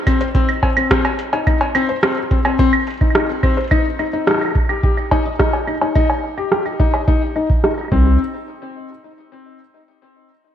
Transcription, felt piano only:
0.07 0.17 C4 loud
0.21 0.27 C5 medium
0.35 0.48 C4 loud
0.63 0.69 C4 medium
0.77 0.89 C4 medium
0.91 1.01 C4 loud
1.33 1.43 D#4 medium
1.47 1.57 D#4 medium
1.75 1.86 C4 loud
1.89 1.95 C5 medium
2.03 2.16 C4 loud
2.31 2.37 C4 medium
2.45 2.58 C4 medium
2.59 2.70 C4 loud
3.01 3.12 D#4 medium
3.15 3.26 D#4 medium
3.43 3.54 C4 loud
3.57 3.64 C5 medium
3.71 3.84 D#4 loud
3.99 4.06 D#4 medium
4.13 4.26 D#4 medium
4.27 4.38 D#4 loud
4.69 4.80 G4 medium
4.83 4.94 G4 medium
5.11 5.22 D#4 loud
5.25 5.32 D#5 medium
5.39 5.53 D#4 loud
5.67 5.74 D#4 medium
5.81 5.94 D#4 medium
5.95 6.06 D#4 loud
6.38 6.48 G4 medium
6.51 6.62 G4 medium
6.80 6.90 D#4 loud
6.94 7.00 D#5 medium
7.08 7.21 D#4 loud
7.36 7.46 D#4 medium
7.64 7.70 D#4 medium
7.92 8.18 C4 medium

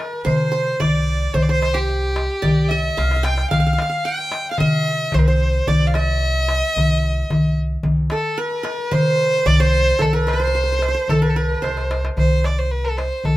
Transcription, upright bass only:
0.26 0.72 C3 medium
0.80 1.27 C2 loud
1.34 2.27 C2 medium
2.43 2.89 C2 medium
2.97 3.43 C2 loud
3.52 3.74 C2 loud
4.61 5.06 C3 medium
5.14 5.60 C2 medium
5.68 6.60 C2 loud
6.76 7.22 C2 medium
7.31 7.77 C2 medium
7.83 8.07 C2 medium
8.92 9.38 C3 loud
9.46 9.92 C2 loud
10.00 10.92 C2 medium
11.08 11.54 C2 medium
11.62 12.08 C2 medium
12.17 13.09 C2 medium
13.24 13.37 C2 medium

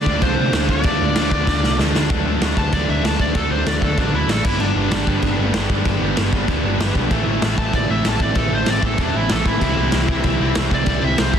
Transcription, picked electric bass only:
0.06 0.21 D2 loud
0.22 0.37 C2 loud
0.37 0.52 C3 medium
0.52 0.83 D2 loud
0.85 1.00 D2 loud
1.01 1.15 D2 medium
1.16 1.31 D2 medium
1.31 1.46 D2 loud
1.48 1.62 D2 loud
1.62 1.78 C2 medium
1.78 1.93 D2 loud
1.94 2.09 D2 loud
2.10 2.21 D2 medium
2.25 2.36 D2 medium
2.41 2.51 D2 medium
2.57 2.67 D2 medium
2.73 2.83 D2 loud
2.88 2.99 D2 medium
3.04 3.14 D2 loud
3.19 3.30 D2 medium
3.35 3.46 D2 medium
3.51 3.61 D2 medium
3.66 3.77 D2 medium
3.82 3.92 D2 medium
3.98 4.08 A1 loud
4.12 4.23 D2 medium
4.28 4.39 A1 loud
4.45 4.55 G1 loud
4.60 4.70 G1 medium
4.76 4.86 G1 medium
4.92 5.02 G1 loud
5.07 5.17 G1 loud
5.23 5.33 G1 loud
5.39 5.49 G1 medium
5.54 5.65 G1 loud
5.70 5.80 G1 medium
5.85 5.96 G1 medium
6.01 6.12 G1 loud
6.18 6.28 G1 medium
6.33 6.43 G1 loud
6.48 6.59 D2 medium
6.63 6.74 G1 medium
6.79 6.89 G1 medium
6.95 7.05 B1 medium
7.11 7.21 A1 medium
7.27 7.37 A1 medium
7.42 7.52 A1 loud
7.58 7.68 A1 medium
7.73 7.84 A1 loud
7.89 8.00 A1 medium
8.05 8.15 A1 loud
8.20 8.30 A1 loud
8.36 8.46 A1 medium
8.52 8.62 A1 medium
8.67 8.78 A1 medium
8.83 8.93 A1 medium
8.98 9.09 E1 loud
9.15 9.25 A1 medium
9.30 9.41 A1 loud
9.46 9.56 A1 loud
9.61 9.72 C2 loud
9.77 9.87 C2 medium
9.92 10.03 C2 loud
10.09 10.19 C2 medium
10.24 10.35 C2 loud
10.40 10.51 C2 medium
10.56 10.66 C2 loud
10.71 10.82 C2 loud
10.87 10.97 C2 loud
11.03 11.13 C2 medium
11.19 11.29 C2 loud
11.34 11.38 C2 loud

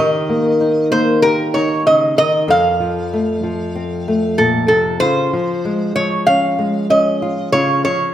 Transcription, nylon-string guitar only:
0.00 2.16 D#3 medium
0.00 1.23 G4 medium
0.29 0.91 A#3 soft
0.61 1.54 D#4 soft
0.92 2.46 A#3 medium
1.25 2.46 G4 medium
1.55 2.46 D#4 soft
1.86 2.18 C#3 medium
2.18 2.49 D#3 soft
2.48 5.01 F2 medium
2.48 4.97 A4 medium
2.80 3.43 F3 soft
3.13 4.07 A3 soft
3.43 5.33 F3 soft
3.75 5.01 C4 soft
4.08 4.98 A3 soft
4.39 4.70 A#2 medium
4.70 5.01 C3 soft
5.01 5.33 C#3 medium
5.01 7.21 F4 medium
5.33 5.96 F3 medium
5.65 6.57 G#3 soft
5.96 7.50 F3 soft
6.28 6.89 C#4 soft
6.59 7.53 G#3 soft
6.90 7.49 C#4 soft
7.22 7.53 F4 soft
7.53 7.85 C#3 medium
7.53 8.13 F4 medium
7.85 8.13 F3 soft

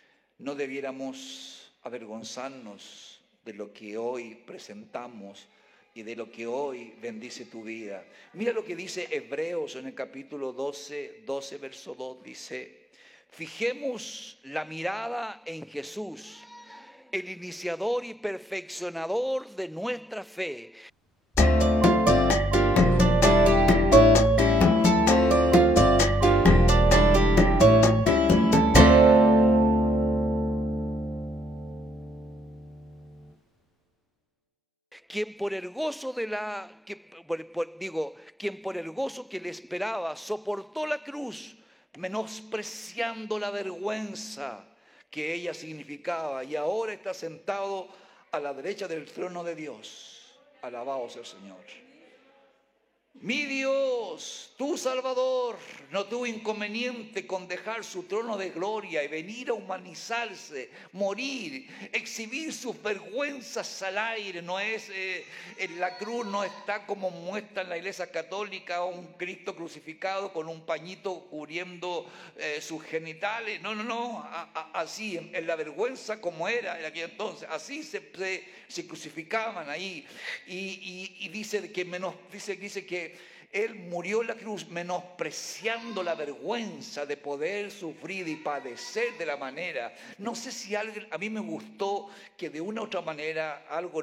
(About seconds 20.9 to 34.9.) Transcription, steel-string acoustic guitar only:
21.37 22.06 D3 medium
21.37 22.06 A3 medium
21.37 22.07 C4 medium
21.37 22.06 F4 medium
22.07 22.30 A3 medium
22.07 22.30 C4 medium
22.07 22.29 F4 medium
22.31 muted steel-string acoustic guitar stroke medium
22.53 22.75 F3 medium
22.53 22.76 A#3 medium
22.53 22.76 D4 medium
22.53 22.75 G4 medium
22.76 23.22 F3 soft
22.76 23.22 A#3 soft
22.76 23.22 D4 medium
22.76 23.23 G4 medium
23.22 23.91 D3 medium
23.22 23.91 G3 medium
23.22 23.91 D4 medium
23.22 23.90 E4 medium
23.91 24.14 G3 medium
23.91 24.14 D4 medium
23.91 24.14 E4 medium
24.15 muted steel-string acoustic guitar stroke medium
24.38 24.60 G3 medium
24.38 24.60 C#4 medium
24.38 24.60 E4 medium
24.61 25.06 E3 soft
24.61 25.06 G3 soft
24.61 25.07 C#4 soft
24.61 25.07 E4 medium
25.06 25.75 D3 medium
25.06 25.76 A3 medium
25.06 25.76 C4 medium
25.06 25.75 F4 medium
25.76 25.99 A3 soft
25.76 25.99 C4 medium
25.76 25.98 F4 medium
26.00 muted steel-string acoustic guitar stroke medium
26.22 26.44 F3 soft
26.22 26.45 A#3 medium
26.22 26.45 D4 medium
26.22 26.44 G4 medium
26.46 26.91 F3 soft
26.46 26.91 A#3 soft
26.46 26.92 D4 medium
26.46 26.92 G4 soft
26.92 27.60 D3 medium
26.92 27.60 G3 medium
26.92 27.60 D4 medium
26.92 27.59 E4 medium
27.60 27.83 G3 medium
27.60 27.83 D4 medium
27.60 27.83 E4 medium
27.84 muted steel-string acoustic guitar stroke medium
28.06 28.28 G3 soft
28.06 28.29 C#4 medium
28.06 28.28 E4 medium
28.29 28.74 E3 soft
28.29 28.75 G3 soft
28.29 28.75 C#4 medium
28.29 28.75 E4 medium
28.74 33.32 D3 medium
28.74 33.33 A3 medium
28.74 33.34 C4 medium
28.74 33.35 F4 medium

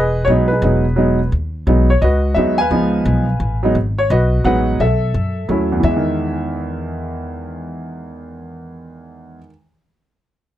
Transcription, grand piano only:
0.00 0.47 G#4 medium
0.00 0.46 B4 medium
0.00 0.28 D#5 medium
0.25 0.49 F#3 medium
0.25 0.49 G#3 medium
0.25 0.30 C#5 medium
0.29 0.49 B3 medium
0.29 0.50 D#4 medium
0.48 0.63 D#4 medium
0.48 1.29 G#4 medium
0.48 1.27 B4 medium
0.63 0.83 F#3 medium
0.63 0.84 G#3 soft
0.63 0.84 B3 soft
0.63 0.84 D#4 medium
0.96 1.17 F#3 medium
0.96 1.18 G#3 medium
0.96 1.18 B3 medium
0.96 1.19 D#4 medium
1.67 1.87 F#3 medium
1.67 1.88 G#3 medium
1.67 1.88 B3 medium
1.67 1.88 D#4 medium
1.90 2.01 C#5 medium
2.02 2.56 F#4 medium
2.02 2.57 B4 medium
2.02 2.34 D#5 medium
2.35 2.57 F#3 medium
2.35 2.57 G#3 medium
2.35 2.58 B3 medium
2.35 2.58 D#4 medium
2.35 2.57 E5 medium
2.58 3.60 B4 medium
2.58 3.60 F5 medium
2.58 3.59 G#5 loud
2.71 3.24 F3 medium
2.71 3.24 G#3 medium
2.71 3.24 B3 medium
2.71 3.25 D#4 medium
3.63 3.74 F#3 medium
3.63 3.75 G#3 medium
3.63 3.75 B3 medium
3.63 3.75 D#4 medium
3.98 4.10 C#5 medium
4.11 4.65 F#4 medium
4.11 4.45 B4 medium
4.11 4.43 D#5 medium
4.44 4.80 F#3 medium
4.44 4.80 G#3 medium
4.44 4.80 B3 medium
4.44 4.81 D#4 medium
4.44 4.78 B4 medium
4.44 4.78 D#5 medium
4.44 4.81 F#5 medium
4.81 5.69 A4 medium
4.81 5.68 E5 medium
5.48 5.84 F#3 medium
5.48 5.84 A3 soft
5.48 5.85 C#4 soft
5.48 5.85 E4 medium
5.72 9.37 E2 medium
5.80 9.41 E3 medium
5.84 9.39 E5 medium
5.88 9.45 G#3 medium
5.97 9.49 D#3 medium

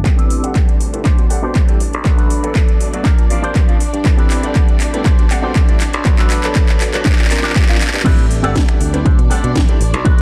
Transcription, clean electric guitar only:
0.04 muted clean electric guitar stroke loud
0.17 0.62 C4 medium
0.17 0.62 G4 medium
0.17 0.63 A4 medium
1.04 1.24 D4 medium
1.04 1.24 G4 medium
1.04 1.25 C5 medium
1.43 1.62 D4 medium
1.43 1.62 G4 medium
1.43 1.63 C5 loud
1.79 muted clean electric guitar stroke soft
2.04 muted clean electric guitar stroke loud
2.17 2.62 D4 medium
2.17 2.62 A4 medium
2.17 2.63 B4 medium
3.04 3.24 D4 medium
3.04 3.24 G4 medium
3.04 3.25 A#4 medium
3.42 3.62 D4 medium
3.42 3.62 G4 medium
3.42 3.62 C5 loud
3.79 muted clean electric guitar stroke soft
4.04 muted clean electric guitar stroke loud
4.17 4.62 C4 medium
4.17 4.62 G4 medium
4.17 4.63 B4 medium
5.04 5.24 D4 medium
5.04 5.25 G4 medium
5.04 5.25 C5 loud
5.42 5.62 D4 medium
5.42 5.62 G4 medium
5.42 5.63 C5 loud
5.80 muted clean electric guitar stroke soft
6.05 muted clean electric guitar stroke loud
6.18 6.62 D4 medium
6.18 6.62 A4 medium
6.18 6.63 B4 medium
7.05 7.24 D4 medium
7.05 7.25 G4 medium
7.05 7.25 A#4 medium
7.43 7.62 D4 medium
7.43 7.62 G4 medium
7.43 7.63 A#4 medium
7.79 muted clean electric guitar stroke soft
8.04 8.24 C4 loud
8.04 8.24 G4 loud
8.04 8.25 A4 loud
8.04 8.25 B4 loud
8.43 8.55 C4 medium
8.43 8.55 G4 medium
8.43 8.56 A4 medium
8.43 8.56 D5 loud
8.68 muted clean electric guitar stroke soft
9.05 9.18 D4 medium
9.05 9.19 G4 medium
9.05 9.19 A4 medium
9.05 9.19 C5 medium
9.30 9.55 D4 medium
9.30 9.56 G4 medium
9.30 9.56 A4 medium
9.30 9.56 D5 medium
9.80 muted clean electric guitar stroke soft
10.05 10.21 D4 loud
10.05 10.21 F#4 loud
10.05 10.21 A4 loud
10.05 10.21 B4 loud

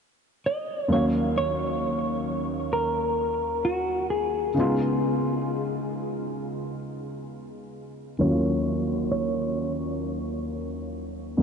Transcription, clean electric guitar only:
0.46 0.92 D#5 medium
0.93 1.05 C#5 medium
1.38 2.72 C#5 medium
2.73 3.66 A#4 medium
3.65 4.10 F#4 medium
4.10 6.78 G#4 medium
8.21 9.10 C#5 medium
9.12 11.43 C#5 medium

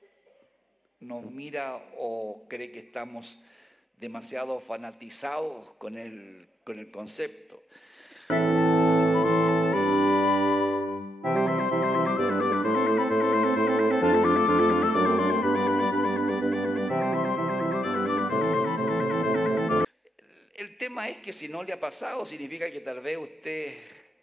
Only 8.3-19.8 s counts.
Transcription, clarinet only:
8.31 9.23 C4 loud
9.25 9.76 C4 medium
9.74 10.99 D4 medium
11.24 11.37 E4 medium
11.36 11.49 G4 medium
11.48 11.61 E4 medium
11.60 11.71 G4 medium
11.71 11.85 E4 medium
11.84 11.97 G4 medium
11.95 12.08 E4 medium
12.07 12.18 G4 medium
12.18 12.32 G4 medium
12.30 12.43 D4 medium
12.41 12.54 G4 medium
12.53 12.64 D4 medium
12.64 12.78 E4 medium
12.76 12.89 C4 medium
12.87 13.01 E4 medium
12.99 13.10 C4 medium
13.11 13.24 E4 medium
13.22 13.35 C4 medium
13.34 13.46 E4 medium
13.45 13.55 C4 medium
13.56 13.70 E4 medium
13.68 13.81 C4 medium
13.79 13.92 E4 medium
13.91 14.01 C4 medium
14.02 14.15 D4 medium
14.13 14.26 F4 medium
14.24 14.38 D4 medium
14.36 14.47 F4 medium
14.48 14.61 D4 medium
14.59 14.73 F4 medium
14.71 14.84 D4 medium
14.83 14.95 F4 medium
14.95 15.08 D4 medium
15.07 15.21 C4 medium
15.19 15.33 D4 medium
15.32 15.43 C4 medium
15.44 15.58 D4 medium
15.56 15.70 B3 medium
15.68 15.82 D4 medium
15.80 15.92 B3 medium
15.93 16.06 D4 medium
16.05 16.19 B3 medium
16.17 16.31 D4 medium
16.30 16.41 B3 medium
16.42 16.55 D4 medium
16.54 16.67 B3 medium
16.66 16.80 D4 medium
16.79 16.90 B3 medium
16.90 17.03 E4 medium
17.02 17.16 G4 medium
17.14 17.28 E4 medium
17.26 17.38 G4 soft
17.38 17.51 E4 medium
17.50 17.63 G4 medium
17.61 17.74 E4 medium
17.72 17.84 G4 medium
17.85 17.97 D4 medium
17.96 18.09 B3 medium
18.07 18.21 D4 medium
18.19 18.30 B3 medium
18.31 18.44 A3 medium
18.43 18.56 C4 medium
18.54 18.67 A3 medium
18.66 18.77 C4 medium
18.77 18.91 A3 medium
18.90 19.03 C4 medium
19.02 19.14 A3 medium
19.13 19.24 C4 medium
19.25 19.37 A3 medium
19.35 19.48 C4 medium
19.46 19.59 A3 medium
19.58 19.68 C4 medium
19.68 19.82 A3 medium
19.80 19.85 D4 medium

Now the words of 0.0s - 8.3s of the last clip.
nos mira o cree que estamos demasiado fanatizados con el, con el concepto.